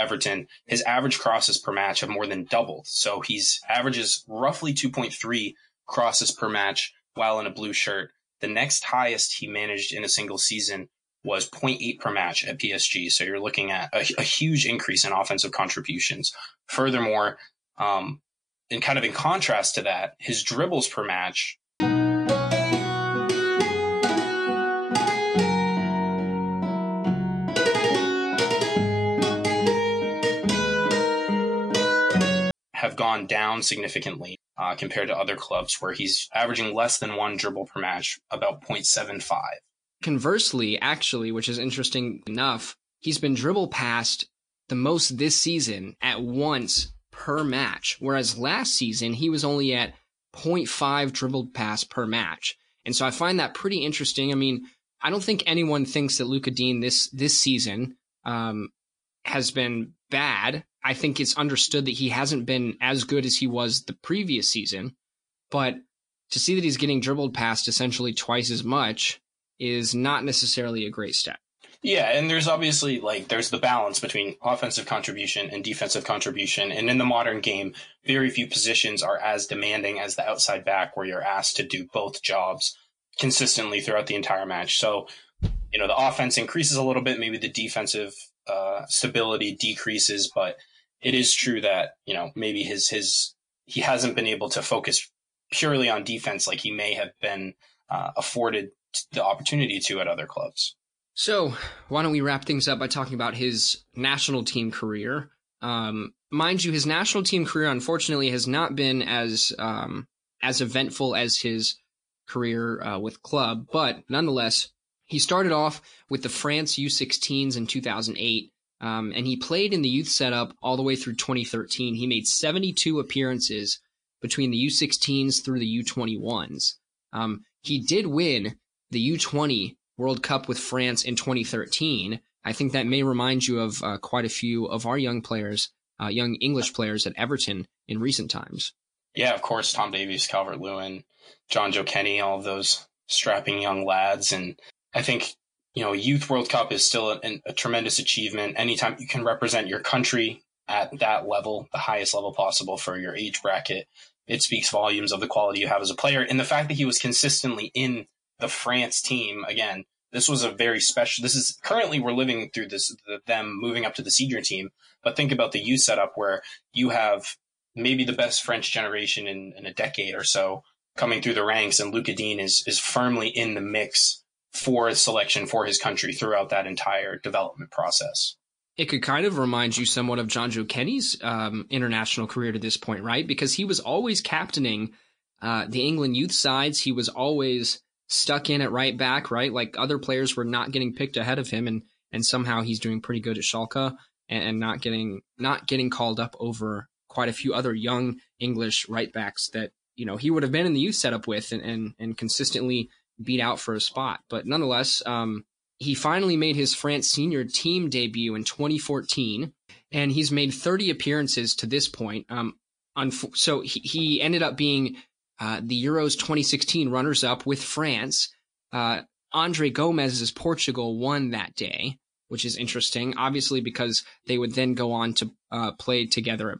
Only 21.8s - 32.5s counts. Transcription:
Already playing: D#4
21.81 B1 B3
22.26 B1 B3 C#4
22.51 E4
22.71 B3 F#4
23.15 B3
23.29 F#4
23.58 F#2 B3 G#4
24.03 B3 F#4
24.09 E4
24.17 F#4
24.48 B3
24.91 B3
24.95 G#4
25.00 F#4
25.07 G#4
25.34 F#1 F#3
25.39 A#4
25.77 F#1 E4
26.18 C#4
26.62 E4
27.04 C#2 F#3
27.48 E4
27.56 B4
27.66 A#4
27.75 G#4
27.84 A#4
27.90 C#4
27.94 F#4
28.33 E4
28.38 A#4
28.51 A#4
28.61 G#4
28.76 G#1 G#3
29.18 G#1 D#4
29.22 F#4
29.45 G#4
29.59 G#3
29.67 A#4
30.02 D#4
30.23 A#4
30.43 D#2 G#3
30.49 B4
30.85 D#4
30.91 A#4
31.28 G#3
31.70 D#4
31.75 B4
32.10 F#3 D#5
32.15 F#1
32.21 C#5

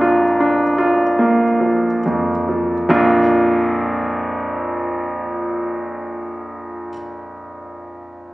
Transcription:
Already playing: A#1 F2 F3 A#3 D4 A#4 A#5
0.01 F4
0.40 D4
0.78 F4
1.19 A#3
1.60 F3
2.06 F2
2.49 F3
2.89 A#1 F2 F3 A#3 D4 F4

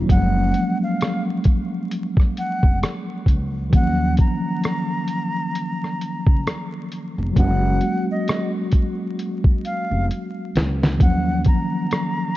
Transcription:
Already playing: D#3 F#3 A#3 C#4 D#4 F4
0.06 F#1 F#3 G#3 A#3, kick, closed hi-hat
0.11 F3 C#4 F#5
0.54 closed hi-hat
0.83 F5
1.01 cross-stick, closed hi-hat
1.44 kick, closed hi-hat
1.91 closed hi-hat
2.17 kick, cross-stick
2.37 F#5, closed hi-hat
2.63 F1, kick
2.83 cross-stick, closed hi-hat
3.26 C#2, kick, closed hi-hat
3.70 D#2 D#3 F#3 A#3, kick, closed hi-hat
3.75 F3 C#4 F#5
4.17 A#5, kick, closed hi-hat
4.64 cross-stick, closed hi-hat
5.08 closed hi-hat
5.55 closed hi-hat
5.84 cross-stick
6.01 closed hi-hat
6.26 C#2, kick
6.47 cross-stick, closed hi-hat
6.92 closed hi-hat
7.18 F1
7.33 F#1 F#3 G#3 A#3, kick, closed hi-hat
7.38 C#4 F#4 F#5
7.81 closed hi-hat
8.11 D#5
8.28 cross-stick, closed hi-hat
8.72 kick, closed hi-hat
9.19 closed hi-hat
9.44 kick
9.65 F5, closed hi-hat
9.91 F1
10.11 closed hi-hat
10.56 C#2, snare, closed hi-hat
10.83 snare
10.97 D#2 D#3 F#3 A#3, kick, closed hi-hat
11.02 F3 C#4 F#5
11.44 A#5, kick, closed hi-hat
11.91 cross-stick, closed hi-hat

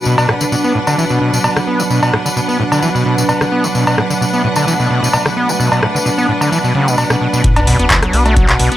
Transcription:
Already playing: B2 F#3 D4 B4 F#5
0.05 B2 D4, tambourine
0.18 B2, tambourine, cowbell
0.29 A2, cross-stick
0.41 D3, tambourine
0.52 B2, tambourine
0.64 B3, tambourine
0.75 A2
0.87 D3, tambourine, cowbell
0.98 E3, tambourine
1.09 B2, tambourine
1.21 B2
1.33 B2, tambourine
1.44 B2, tambourine, cowbell
1.56 D3, cross-stick, tambourine
1.67 B3
1.80 B2, tambourine
1.90 B2, tambourine
2.03 B2, tambourine, cowbell
2.13 A2, cross-stick
2.26 D3, tambourine
2.36 B2, tambourine
2.49 B3, tambourine
2.60 A2
2.72 D3, tambourine, cowbell
2.82 E3, tambourine
2.95 B2, tambourine
3.06 B2
3.18 B2, tambourine
3.29 B2, tambourine, cowbell
3.41 D3, cross-stick, tambourine
3.52 B3
3.64 B2, tambourine
3.75 B2 A3, tambourine
3.87 B2, tambourine, cowbell
3.98 A2, cross-stick
4.10 D3, tambourine
4.21 B2, tambourine
4.33 B3, tambourine
4.44 A2
4.56 D3, tambourine, cowbell
4.67 E3, tambourine
4.79 B2, tambourine
4.91 B2
5.03 B2, tambourine
5.13 B2, tambourine, cowbell
5.26 D3, cross-stick, tambourine
5.37 B3
5.49 B2, tambourine
5.60 B2, tambourine
5.72 B2, tambourine, cowbell
5.83 A2, cross-stick
5.95 D3, tambourine
6.06 B2, tambourine
6.18 B3, tambourine
6.29 A2
6.41 D3, tambourine, cowbell
6.52 E3, tambourine
6.64 B2, tambourine
6.75 C#3
6.87 B2, tambourine
6.98 B2, tambourine, cowbell
7.10 B2, cross-stick, tambourine
7.21 B2
7.33 B2, tambourine
7.44 B3 F#4 D5, kick, closed hi-hat, sub drop
7.56 B1 D4, closed hi-hat, cowbell
7.67 B2, open hi-hat
7.79 F#1 B3, closed hi-hat
7.90 E3, kick, clap, closed hi-hat
8.03 F#3, cross-stick, closed hi-hat
8.13 B1 B3, open hi-hat
8.26 A3, closed hi-hat, cowbell
8.37 F#3, kick, closed hi-hat
8.49 B2, clap, closed hi-hat
8.60 B1 B2, open hi-hat
8.72 B3, closed hi-hat

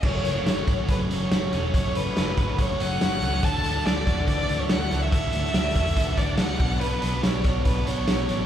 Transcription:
Already playing: C#4
0.02 F#1 F#2 C#3 F#3 A3 A4 C#5 F#5 C#6, kick, crash
0.07 C#4
0.24 F#1 A3, snare, closed hi-hat
0.36 F#3 A3 C#4
0.46 F#1 C#4 C#5, snare, closed hi-hat
0.67 G#1 F#2 C#3 F#3 A3 C#4 F#4, kick, closed hi-hat
0.88 F#1 F#3 B4, kick, closed hi-hat
1.09 F#1 C#3 F#3 A3 C#4 C#5, closed hi-hat
1.31 F#1 F#4, snare, closed hi-hat
1.52 E1 C#3 F#3 A3 C#4, closed hi-hat
1.73 F#1 F#2 C#3 F#3 A3 C#4 C#5, kick, closed hi-hat
1.95 F#1 A3 B4, closed hi-hat
2.05 F#3 A3 C#4
2.17 F#1 C#4, snare, closed hi-hat
2.37 G#1 F#2 C#3 F#3 A3 C#4 F#4, kick, closed hi-hat
2.58 F#1 F#3 C#5, kick, closed hi-hat
2.79 F#1 C#3 F#3 A3 C#4 F#5, closed hi-hat
3.01 F#1 F#4, snare, closed hi-hat
3.22 C#2 C#3 F#3 A3 C#4, closed hi-hat
3.42 D2 D3 E3 A3 D4 F#4 E5 A5, kick, closed hi-hat
3.64 D2 A3, closed hi-hat
3.74 A3 D4 F#4
3.85 D2 D4 D5, snare, closed hi-hat
4.05 E2 D3 E3 A3 D4 F#4, kick, closed hi-hat
4.27 D2 E3 D5, kick, closed hi-hat
4.48 D2 E3 A3 D4 F#4, closed hi-hat
4.60 C#5
4.69 D2 F#4 F#5, snare, closed hi-hat
4.90 C#2 E3 A3 D4 F#4, closed hi-hat
5.02 E5
5.11 D2 D3 E3 A3 D4 F#4 E5, kick, closed hi-hat
5.33 D2 A3, closed hi-hat
5.43 A3 D4 F#4
5.54 D2 D4, snare, closed hi-hat
5.75 E2 D3 E3 A3 D4 F#4, kick, closed hi-hat
5.96 D2 E3, kick, closed hi-hat
6.17 D2 E3 A3 D4 F#4 D5, kick, closed hi-hat
6.38 D2 F#4 F#5, snare, closed hi-hat
6.59 B1 B2 F#3 B3 D4 B4, kick, open hi-hat
6.80 B2 F#3 B3 B4, closed hi-hat
6.84 D4
7.02 B1 B3, closed hi-hat
7.13 F#3 B3 D4
7.23 B1 D4 C#5, snare, closed hi-hat
7.44 B1 B2 F#3 B3 D4 F#4, kick, closed hi-hat
7.65 B1 F#3 B4, kick, closed hi-hat
7.86 B1 B2 F#3 B3 D4 C#5, closed hi-hat
8.08 B1 F#4, snare, closed hi-hat
8.29 A1 B2 F#3 B3 D4 E5, closed hi-hat

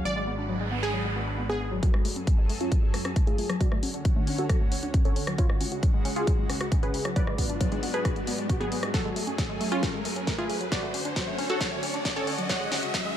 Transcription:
Already playing: F#4
0.05 G#1 F#3 G#3 D4 B4 D5, noise sweep
0.16 G#3
0.27 B3
0.38 D4
0.49 F#3
0.61 G#3
0.72 B3
0.83 D4 G#4
0.94 F#3
1.05 G#3
1.16 B3
1.27 D4
1.38 B3
1.49 B3 G#4
1.60 B3
1.72 F#3
1.83 F#2 F#3 F#4 G#4 A4, kick, closed hi-hat, riser
1.94 G#3, cross-stick
2.05 A3, open hi-hat
2.16 C#4, closed hi-hat
2.27 F#3, kick, closed hi-hat
2.38 G#3
2.49 A3, open hi-hat
2.61 C#4 F4, closed hi-hat
2.72 F#3, kick, closed hi-hat
2.83 G#3
2.94 A3, cross-stick, open hi-hat
3.05 C#4, cross-stick, closed hi-hat
3.16 A3, kick, closed hi-hat
3.27 A3 F4 G#4, closed hi-hat
3.38 A3, open hi-hat
3.50 F#3, cross-stick, closed hi-hat
3.61 D2 D3 F#3 C#4 F#4 D5, kick, closed hi-hat
3.72 A3, cross-stick
3.83 C#4, open hi-hat
3.94 D4, closed hi-hat
4.05 F#3, kick, closed hi-hat
4.16 A3
4.27 C#4, open hi-hat
4.38 D4 F#4 A4, closed hi-hat
4.49 F#3, kick, cross-stick, closed hi-hat
4.61 A3
4.72 C#4, open hi-hat
4.83 D4, closed hi-hat
4.94 C#4, kick, closed hi-hat
5.05 C#4 A4 C#5, closed hi-hat
5.16 C#4, open hi-hat
5.27 F#3, cross-stick, closed hi-hat
5.38 C#2 C#3 F#3 G#3 F4 F#4 C#5, kick, closed hi-hat
5.50 G#3, cross-stick
5.61 C#4, open hi-hat
5.72 F#4, closed hi-hat
5.83 F#3, kick, closed hi-hat
5.94 G#3
6.05 C#4, open hi-hat
6.16 F4 F#4 G#4, closed hi-hat
6.27 F#3, kick, closed hi-hat
6.38 G#3
6.50 C#4, cross-stick, open hi-hat
6.61 F#4, cross-stick, closed hi-hat
6.72 C#4, kick, closed hi-hat
6.83 C#4 G#4 B4, closed hi-hat
6.94 C#4, open hi-hat
7.05 F#3, cross-stick, closed hi-hat
7.16 G#2 F#3 B3 D4 B4 D5, kick, closed hi-hat
7.27 G#3, cross-stick
7.38 B3, kick, open hi-hat
7.50 D4, closed hi-hat
7.61 F#3, kick, closed hi-hat
7.72 G#3, closed hi-hat
7.83 B3, open hi-hat
7.94 D4 G#4 B4, closed hi-hat
8.05 F#3, kick, cross-stick, closed hi-hat
8.16 G#3, closed hi-hat
8.27 B3, open hi-hat
8.38 G#3, closed hi-hat
8.49 F#4, kick, closed hi-hat
8.60 F#3 B3 G#4, closed hi-hat
8.72 B3, open hi-hat
8.83 G#3, cross-stick, closed hi-hat
8.94 F#2 F#3 A3 F#4 G#4 A4, kick, snare, closed hi-hat
9.05 G#3
9.16 A3, open hi-hat
9.27 C#4, closed hi-hat
9.38 F#3, kick, snare, closed hi-hat
9.49 G#3
9.61 A3, open hi-hat
9.72 C#4 F4, closed hi-hat
9.83 F#3, kick, snare, closed hi-hat
9.94 G#3
10.05 A3, open hi-hat
10.16 C#4, closed hi-hat
10.27 A3, kick, snare, closed hi-hat
10.38 A3 F4 G#4, closed hi-hat
10.50 A3, open hi-hat
10.61 F#3, closed hi-hat
10.72 D2 D3 F#3 C#4 F#4 D5, kick, snare, closed hi-hat
10.83 A3
10.94 C#4, open hi-hat
11.05 D4, closed hi-hat
11.16 F#3, kick, snare, closed hi-hat
11.27 A3
11.38 C#4, open hi-hat
11.50 D4 F#4 A4, closed hi-hat
11.61 F#3, kick, snare, closed hi-hat
11.72 A3
11.83 C#4, open hi-hat
11.94 D4, closed hi-hat
12.05 C#4, kick, snare, closed hi-hat
12.16 C#4 A4 C#5, closed hi-hat
12.27 C#4, open hi-hat
12.38 F#3, closed hi-hat
12.49 C#2 C#3 F#3 G#3 C#5 F#5, kick, snare, closed hi-hat
12.61 G#3
12.72 C#4, snare, open hi-hat
12.83 F#4, closed hi-hat
12.94 F#3, kick, snare, closed hi-hat
13.05 G#3

